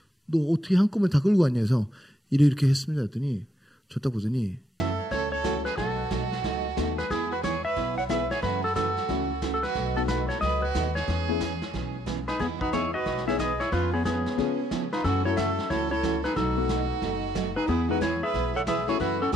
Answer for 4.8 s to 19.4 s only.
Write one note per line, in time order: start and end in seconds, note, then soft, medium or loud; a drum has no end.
4.80 4.98 F#2 medium
4.80 5.09 A4 medium
4.80 5.12 E5 medium
5.11 5.64 C#2 medium
5.11 5.33 C#3 medium
5.11 5.33 E3 medium
5.11 5.33 A3 medium
5.11 5.33 C#4 medium
5.11 5.33 F#4 medium
5.11 5.31 A4 medium
5.11 5.31 C#5 medium
5.11 brush sweep soft
5.11 kick soft
5.11 snare soft
5.32 5.63 A4 medium
5.32 5.65 C#5 medium
5.44 5.56 C#3 medium
5.44 5.56 E3 medium
5.44 5.63 A3 medium
5.44 5.56 A3 medium
5.44 5.63 C#4 medium
5.44 5.56 C#4 medium
5.44 5.63 E4 medium
5.44 5.63 F#4 medium
5.44 5.56 F#4 medium
5.44 kick soft
5.44 snare medium
5.44 hi-hat pedal medium
5.65 5.77 G#4 medium
5.65 5.77 B4 medium
5.65 snare soft
5.77 6.04 B1 medium
5.77 5.99 B2 medium
5.77 5.99 F#3 medium
5.77 5.99 A3 medium
5.77 5.99 D#4 medium
5.77 6.94 F#4 medium
5.77 6.00 F#4 medium
5.77 7.02 A4 medium
5.77 brush sweep medium
5.77 kick soft
5.77 snare soft
6.11 6.39 B1 medium
6.11 6.22 B2 medium
6.11 6.22 F#3 medium
6.11 6.22 A3 medium
6.11 6.22 D#4 medium
6.11 6.23 F#4 medium
6.11 kick soft
6.11 snare medium
6.11 hi-hat pedal soft
6.32 snare soft
6.44 6.72 C#2 medium
6.44 6.65 B2 soft
6.44 6.66 F#3 medium
6.44 6.66 A3 medium
6.44 6.66 D#4 medium
6.44 6.66 F#4 medium
6.44 brush sweep medium
6.44 kick soft
6.44 snare soft
6.77 7.05 D#2 medium
6.77 6.89 B2 medium
6.77 6.89 F#3 medium
6.77 6.96 A3 medium
6.77 6.89 A3 medium
6.77 6.96 B3 medium
6.77 6.96 D#4 medium
6.77 6.89 D#4 medium
6.77 6.96 F#4 medium
6.77 6.89 F#4 medium
6.77 kick soft
6.77 snare medium
6.77 hi-hat pedal medium
6.98 7.09 G#4 medium
6.98 7.11 B4 medium
6.98 snare soft
7.10 7.63 E2 medium
7.10 7.32 E3 medium
7.10 7.32 B3 medium
7.10 7.33 E4 medium
7.10 7.32 E4 medium
7.10 7.32 G#4 medium
7.10 brush sweep medium
7.10 kick soft
7.10 snare soft
7.31 7.43 F#4 medium
7.31 7.44 B4 medium
7.43 7.55 E3 medium
7.43 7.55 B3 medium
7.43 7.55 E4 medium
7.43 7.66 G#4 medium
7.43 7.55 G#4 medium
7.43 7.64 C#5 medium
7.43 kick soft
7.43 snare medium
7.43 hi-hat pedal medium
7.65 7.98 B4 medium
7.65 7.97 E5 loud
7.76 8.30 B1 medium
7.76 7.98 E3 medium
7.76 7.98 B3 medium
7.76 7.98 E4 medium
7.76 7.98 G#4 medium
7.76 brush sweep soft
7.76 kick soft
7.76 snare soft
7.98 8.04 C#5 medium
7.98 8.03 F#5 loud
8.09 8.21 E3 medium
8.09 8.28 G#3 medium
8.09 8.29 B3 medium
8.09 8.21 B3 medium
8.09 8.21 E4 medium
8.09 8.29 E4 soft
8.09 8.21 G#4 medium
8.09 8.29 G#4 medium
8.09 8.29 B4 medium
8.09 8.32 E5 medium
8.09 kick soft
8.09 snare medium
8.09 hi-hat pedal medium
8.31 8.45 G#4 medium
8.31 8.42 C#5 medium
8.31 snare soft
8.42 8.96 F#2 medium
8.42 8.64 C#3 medium
8.42 8.64 E3 medium
8.42 8.64 A3 medium
8.42 8.64 C#4 medium
8.42 8.64 F#4 medium
8.42 8.64 B4 medium
8.42 brush sweep soft
8.42 kick soft
8.42 snare soft
8.64 8.75 F#4 medium
8.64 8.75 A4 medium
8.75 8.87 C#3 medium
8.75 8.88 E3 medium
8.75 8.88 A3 medium
8.75 8.88 C#4 medium
8.75 9.50 F#4 medium
8.75 8.88 F#4 medium
8.75 9.50 A4 medium
8.75 kick soft
8.75 snare medium
8.75 hi-hat pedal medium
8.97 snare soft
9.08 9.62 C#2 medium
9.08 9.30 C#3 medium
9.08 9.31 E3 medium
9.08 9.28 A3 medium
9.08 9.31 A3 medium
9.08 9.28 C#4 medium
9.08 9.31 C#4 medium
9.08 9.28 E4 medium
9.08 9.28 F#4 medium
9.08 9.31 F#4 medium
9.08 brush sweep soft
9.08 kick soft
9.08 snare soft
9.42 9.54 C#3 medium
9.42 9.54 E3 medium
9.42 9.54 A3 medium
9.42 9.54 C#4 medium
9.42 9.54 F#4 medium
9.42 kick soft
9.42 snare medium
9.42 hi-hat pedal medium
9.54 9.62 F#4 medium
9.54 9.63 A4 medium
9.63 9.94 F#4 medium
9.63 9.97 B4 medium
9.63 snare soft
9.74 10.28 B1 medium
9.74 9.96 B2 medium
9.74 9.97 F#3 medium
9.74 9.97 A3 medium
9.74 9.97 D#4 medium
9.74 9.97 F#4 medium
9.74 brush sweep soft
9.74 kick soft
9.74 snare soft
9.96 10.39 A3 medium
9.96 10.39 B3 medium
9.96 10.39 D#4 medium
9.96 10.02 F#4 medium
9.96 10.40 F#4 medium
9.96 10.02 A4 medium
10.08 10.20 B2 medium
10.08 10.20 F#3 medium
10.08 10.20 A3 medium
10.08 10.20 D#4 medium
10.08 10.28 F#4 medium
10.08 10.20 F#4 medium
10.08 10.28 B4 medium
10.08 kick soft
10.08 snare medium
10.08 hi-hat pedal medium
10.29 10.43 A4 medium
10.29 10.40 C#5 medium
10.29 snare soft
10.41 10.70 C#2 medium
10.41 10.63 B2 medium
10.41 10.63 F#3 medium
10.41 10.63 A3 medium
10.41 10.63 D#4 medium
10.41 10.64 F#4 medium
10.41 10.62 B4 medium
10.41 10.63 D#5 loud
10.41 brush sweep soft
10.41 kick soft
10.41 snare soft
10.62 10.94 F#4 medium
10.62 10.97 B4 medium
10.75 11.03 D#2 medium
10.75 10.86 B2 medium
10.75 10.86 F#3 medium
10.75 10.86 A3 medium
10.75 10.86 D#4 medium
10.75 10.87 F#4 medium
10.75 kick soft
10.75 snare medium
10.75 hi-hat pedal medium
10.95 12.03 G#4 medium
10.95 12.03 C#5 medium
10.95 snare soft
11.07 11.61 E2 loud
11.07 11.29 E3 medium
11.07 11.29 B3 medium
11.07 11.29 C#4 medium
11.07 11.29 G#4 medium
11.07 brush sweep soft
11.07 kick soft
11.07 snare soft
11.29 11.40 B3 medium
11.29 11.40 C#4 medium
11.29 11.40 E4 medium
11.29 11.40 G#4 medium
11.40 11.52 E3 medium
11.40 11.52 B3 medium
11.40 11.53 C#4 medium
11.40 11.53 G#4 medium
11.40 kick soft
11.40 snare medium
11.40 hi-hat pedal medium
11.62 snare soft
11.73 12.27 B1 medium
11.73 11.95 E3 medium
11.73 11.95 B3 medium
11.73 11.95 C#4 medium
11.73 11.96 G#4 medium
11.73 brush sweep soft
11.73 kick soft
11.73 snare soft
12.06 12.18 E3 medium
12.06 12.18 B3 medium
12.06 12.18 C#4 medium
12.06 12.19 G#4 medium
12.06 kick soft
12.06 snare medium
12.06 hi-hat pedal medium
12.28 12.40 D#4 medium
12.28 12.39 G#4 medium
12.28 12.39 B4 medium
12.28 snare soft
12.39 12.93 E2 medium
12.39 12.61 E3 medium
12.39 12.61 B3 medium
12.39 12.47 B3 medium
12.39 12.61 D#4 medium
12.39 12.60 E4 medium
12.39 12.61 G#4 medium
12.39 12.46 G#4 medium
12.39 brush sweep soft
12.39 kick soft
12.39 snare soft
12.61 12.73 D#4 medium
12.61 12.75 F#4 medium
12.61 12.73 B4 medium
12.61 kick medium
12.73 12.84 E3 medium
12.73 12.92 B3 medium
12.73 12.85 B3 medium
12.73 12.92 D#4 soft
12.73 12.85 D#4 medium
12.73 12.92 E4 soft
12.73 12.93 E4 medium
12.73 12.94 G#4 medium
12.73 12.92 G#4 medium
12.73 12.85 G#4 medium
12.73 12.94 C#5 medium
12.73 kick soft
12.73 snare medium
12.73 hi-hat pedal medium
12.94 13.25 F#4 medium
12.94 13.25 B4 medium
12.94 13.27 D#5 medium
13.06 13.59 B1 medium
13.06 13.27 E3 medium
13.06 13.28 B3 medium
13.06 13.28 D#4 medium
13.06 13.28 G#4 medium
13.06 brush sweep soft
13.06 kick soft
13.06 snare soft
13.17 snare soft
13.27 13.38 B3 medium
13.27 13.38 D#4 medium
13.27 13.38 E4 medium
13.27 13.38 G#4 medium
13.27 13.39 G#4 medium
13.27 13.39 C#5 medium
13.27 13.40 E5 medium
13.27 snare soft
13.38 13.50 E3 medium
13.38 13.51 B3 medium
13.38 13.51 D#4 medium
13.38 13.51 G#4 medium
13.38 13.60 G#4 medium
13.38 13.59 B4 medium
13.38 13.61 D#5 medium
13.38 kick soft
13.38 snare medium
13.38 hi-hat pedal medium
13.60 13.72 E4 medium
13.60 13.74 G#4 medium
13.60 13.72 C#5 medium
13.60 snare soft
13.72 14.25 F2 medium
13.72 13.94 F3 medium
13.72 13.94 B3 medium
13.72 13.94 C#4 medium
13.72 13.93 F4 medium
13.72 13.92 F4 medium
13.72 13.94 G#4 medium
13.72 13.93 B4 medium
13.72 brush sweep soft
13.72 kick soft
13.72 snare soft
13.93 14.05 B3 medium
13.93 14.05 C#4 medium
13.93 14.04 G#4 medium
14.05 14.17 F3 medium
14.05 14.17 B3 medium
14.05 14.89 B3 medium
14.05 14.89 C#4 medium
14.05 14.17 C#4 medium
14.05 14.95 G#4 medium
14.05 14.17 G#4 medium
14.05 kick soft
14.05 snare medium
14.05 hi-hat pedal medium
14.26 snare soft
14.37 14.91 C#3 medium
14.37 14.60 F3 medium
14.37 14.57 B3 medium
14.37 14.60 B3 soft
14.37 14.57 C#4 medium
14.37 14.60 C#4 medium
14.37 14.57 F4 medium
14.37 14.57 G#4 medium
14.37 14.60 G#4 medium
14.37 brush sweep soft
14.37 kick soft
14.37 snare soft
14.71 14.83 F3 medium
14.71 14.83 B3 medium
14.71 14.83 C#4 medium
14.71 14.83 G#4 medium
14.71 kick soft
14.71 snare medium
14.71 hi-hat pedal medium
14.92 15.04 D#4 medium
14.92 15.06 F4 medium
14.92 15.05 B4 medium
14.92 snare soft
15.04 15.57 F#2 medium
15.04 15.26 C#3 medium
15.04 15.26 E3 medium
15.04 15.26 A3 medium
15.04 15.24 C#4 medium
15.04 15.26 C#4 medium
15.04 15.25 F#4 medium
15.04 15.26 F#4 medium
15.04 15.25 A4 medium
15.04 brush sweep medium
15.04 kick soft
15.04 snare soft
15.25 15.68 A3 medium
15.25 15.68 C#4 medium
15.25 15.68 E4 medium
15.25 15.37 E4 medium
15.25 15.68 F#4 medium
15.25 15.38 A4 medium
15.25 15.38 C#5 medium
15.37 15.49 C#3 medium
15.37 15.49 E3 medium
15.37 15.49 A3 medium
15.37 15.49 C#4 medium
15.37 15.49 F#4 medium
15.37 15.68 A4 medium
15.37 15.71 A4 medium
15.37 15.71 E5 medium
15.37 kick soft
15.37 snare medium
15.37 hi-hat pedal medium
15.59 snare soft
15.70 16.23 C#2 medium
15.70 15.92 C#3 medium
15.70 15.92 E3 soft
15.70 15.92 A3 medium
15.70 15.92 C#4 medium
15.70 15.90 E4 medium
15.70 15.92 F#4 medium
15.70 15.91 A4 medium
15.70 15.90 C#5 medium
15.70 brush sweep soft
15.70 kick soft
15.70 snare soft
15.91 16.22 E4 medium
15.91 16.23 A4 medium
15.91 16.24 C#5 loud
16.03 16.15 C#3 medium
16.03 16.15 E3 medium
16.03 16.15 A3 medium
16.03 16.15 C#4 medium
16.03 16.15 F#4 medium
16.03 kick soft
16.03 snare medium
16.03 hi-hat pedal medium
16.24 16.36 D#4 medium
16.24 16.36 G#4 medium
16.24 16.35 B4 loud
16.24 snare soft
16.36 16.89 B1 medium
16.36 16.58 B2 soft
16.36 16.58 F#3 medium
16.36 16.58 A3 medium
16.36 16.58 D#4 medium
16.36 17.53 D#4 medium
16.36 16.58 F#4 medium
16.36 17.53 F#4 medium
16.36 17.56 A4 medium
16.36 brush sweep medium
16.36 kick soft
16.36 snare soft
16.57 17.00 A3 medium
16.57 17.00 B3 medium
16.57 17.00 D#4 medium
16.57 17.00 F#4 medium
16.69 16.81 B2 medium
16.69 16.81 F#3 medium
16.69 16.81 A3 medium
16.69 16.81 D#4 medium
16.69 16.81 F#4 medium
16.69 kick soft
16.69 snare medium
16.69 hi-hat pedal medium
17.02 17.55 F#1 medium
17.02 17.24 B2 soft
17.02 17.24 F#3 medium
17.02 17.24 A3 medium
17.02 17.24 D#4 medium
17.02 17.24 F#4 medium
17.02 brush sweep soft
17.02 kick soft
17.02 snare soft
17.35 17.47 B2 medium
17.35 17.47 F#3 medium
17.35 17.47 A3 medium
17.35 17.47 D#4 medium
17.35 17.47 F#4 medium
17.35 kick soft
17.35 snare medium
17.35 hi-hat pedal medium
17.56 17.68 D#4 medium
17.56 17.68 G#4 medium
17.56 17.68 B4 medium
17.67 18.21 E2 medium
17.67 17.89 E3 medium
17.67 17.89 B3 medium
17.67 17.88 B3 medium
17.67 17.89 E4 medium
17.67 17.91 E4 medium
17.67 17.90 G#4 medium
17.67 brush sweep medium
17.67 kick soft
17.67 snare soft
17.89 18.00 G#3 medium
17.89 18.00 B3 medium
17.89 18.01 D#4 medium
17.89 18.00 E4 medium
17.89 18.03 F#4 medium
17.89 18.00 G#4 medium
17.89 18.02 B4 loud
18.01 18.13 E3 medium
18.01 18.13 B3 medium
18.01 18.13 E4 medium
18.01 18.22 E4 medium
18.01 18.22 G#4 medium
18.01 18.13 G#4 medium
18.01 18.23 C#5 loud
18.01 kick soft
18.01 snare medium
18.01 hi-hat pedal medium
18.22 18.53 G#4 medium
18.22 18.53 B4 medium
18.22 18.57 E5 loud
18.34 18.87 B1 medium
18.34 18.56 E3 medium
18.34 18.56 B3 soft
18.34 18.56 E4 medium
18.34 18.56 G#4 medium
18.34 brush sweep soft
18.34 kick soft
18.34 snare soft
18.56 18.61 A4 medium
18.56 18.61 C#5 medium
18.56 18.61 F#5 loud
18.67 18.79 E3 medium
18.67 18.79 B3 medium
18.67 18.79 E4 medium
18.67 18.87 G#4 medium
18.67 18.79 G#4 medium
18.67 18.87 B4 medium
18.67 18.87 E5 medium
18.67 kick soft
18.67 snare medium
18.67 hi-hat pedal medium
18.88 19.31 A3 medium
18.88 19.31 C#4 medium
18.88 19.31 E4 medium
18.88 18.99 E4 medium
18.88 19.31 F#4 medium
18.88 19.02 G#4 medium
18.88 19.00 C#5 medium
18.88 snare soft
19.00 19.26 F#2 medium
19.00 19.21 C#3 medium
19.00 19.21 E3 medium
19.00 19.22 A3 medium
19.00 19.22 C#4 medium
19.00 19.20 E4 medium
19.00 19.22 F#4 medium
19.00 19.22 B4 medium
19.00 brush sweep soft
19.00 kick soft
19.00 snare soft
19.22 19.32 C#4 medium
19.22 19.33 F#4 medium
19.22 19.32 A4 medium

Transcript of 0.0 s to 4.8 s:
너 어떻게 한꺼번에 다 끌고 왔냐 해서 이래 이렇게 했습니다. 했더니 저딱 보더니